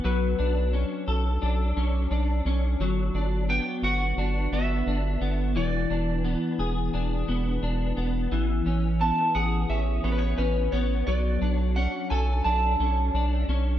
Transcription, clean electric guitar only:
X:1
M:4/4
L:1/8
Q:1/4=87
K:Bdor
V:1 name="Clean electric guitar"
F, D C A D C D C | F, D B, F D B, D B, | E, D B, G D B, D B, | E, C B, G C B, C B, |
F, D C A D C D C |]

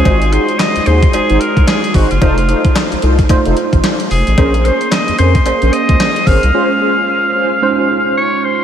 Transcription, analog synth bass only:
X:1
M:4/4
L:1/16
Q:"Swing 16ths" 1/4=111
K:Abmix
V:1 name="Analog synth bass" clef=bass
A,,,3 z2 E,, E,,2 A,,, A,,, z C,, z2 A,,, G,,, | F,,,3 z2 C,, C,,2 F,,, F,,, z =A,,, z2 F,,, A,,, | B,,,3 z2 F,, F,,2 B,,, B,,, z D,, z2 A,,, C,, | z16 |]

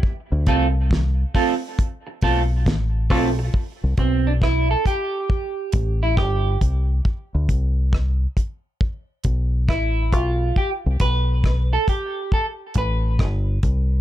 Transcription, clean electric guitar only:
X:1
M:4/4
L:1/16
Q:"Swing 16ths" 1/4=68
K:C
V:1 name="Clean electric guitar"
z2 [A,CFA]2 z2 [A,CFA]2 z2 [A,CFA]2 z2 [A,CFA]2 | z2 C D E A G4- G E G2 z2 | z12 E2 F2 | G2 B3 A G2 A2 B6 |]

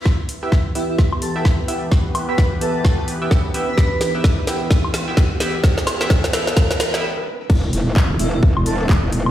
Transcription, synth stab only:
X:1
M:4/4
L:1/16
Q:"Swing 16ths" 1/4=129
K:Em
V:1 name="Synth stab"
z3 [B,EGe] z2 [B,EGe]4- [B,EGe] [B,EGe] z2 [B,EGe] z | z3 [B,EGe] z2 [B,EGe]4- [B,EGe] [B,EGe] z2 [B,EGe] z | z3 [B,EGe] z2 [B,EGe]4- [B,EGe] [B,EGe] z2 [B,EGe] z | z3 [B,EGe] z2 [B,EGe]4- [B,EGe] [B,EGe] z4 |
z16 |]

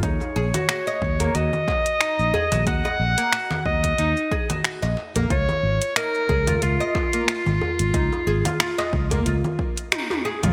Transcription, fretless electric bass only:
X:1
M:4/4
L:1/16
Q:"Swing 16ths" 1/4=91
K:Ebm
V:1 name="Fretless electric bass" clef=bass
E,, z B,,, z3 E,,2 E,, z4 B,,, z B,,, | E,, z B,,, z3 E,,2 E,, z4 B,,, z B,,, | D,, z A,,, z3 D,,2 D,, z4 A,,, z A,,, | D,, z A,,, z3 D,,2 D,, z6 B,,, |]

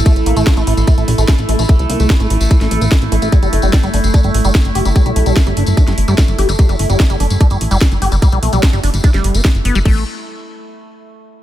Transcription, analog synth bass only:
X:1
M:4/4
L:1/16
Q:1/4=147
K:Gdor
V:1 name="Analog synth bass" clef=bass
z A,,, A,,, A,,, z A,,, A,,, A,,, z A,,, B,,, A,,, z A,,, A,,, A,,, | z C,, C,, C,, z A,,, A,,, A,,, z A,,, A,,, A,,, z A,,, A,,, A,,, | z G,,, G,,, G,,, z G,,, G,,, G,,, z G,,, A,,, G,,, z G,,, G,,, G,,, | z =B,,, B,,, B,,, z G,,, G,,, G,,, z G,,, G,,, G,,, z G,,, G,,, G,,, |
z G,,, G,,, G,,, z G,,, G,,, G,,, z G,,, A,,, G,,, z G,,, G,,, G,,, | z =B,,, B,,, B,,, z G,,, G,,, G,,, z G,,, G,,, G,,, z G,,, G,,, G,,, | A,,,2 z12 z2 |]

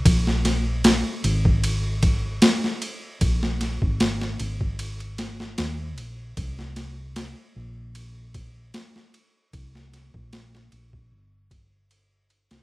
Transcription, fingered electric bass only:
X:1
M:4/4
L:1/16
Q:"Swing 16ths" 1/4=76
K:Ab
V:1 name="Fingered electric bass" clef=bass
B,,,4- B,,, z A,,,6 z4 | B,,,3 A,,,3 A,,,6 E,,2 B,,,2 | C,,4- C,, z B,,,6 z4 | C,,3 B,,,3 B,,,2 G,,,6- G,,, C,, |]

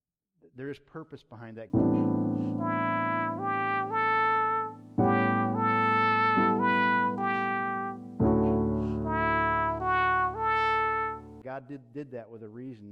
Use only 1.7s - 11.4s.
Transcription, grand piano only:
X:1
M:4/4
L:1/8
Q:"Swing" 1/4=74
K:Ddor
V:1 name="Grand piano"
[A,,E,G,B,CD]8 | [A,,G,B,^C^f]3 [G,A,B,E]4- [G,A,B,E] | [D,,A,,A,^CE^F]8 |]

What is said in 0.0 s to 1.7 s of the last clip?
there is purpose behind that.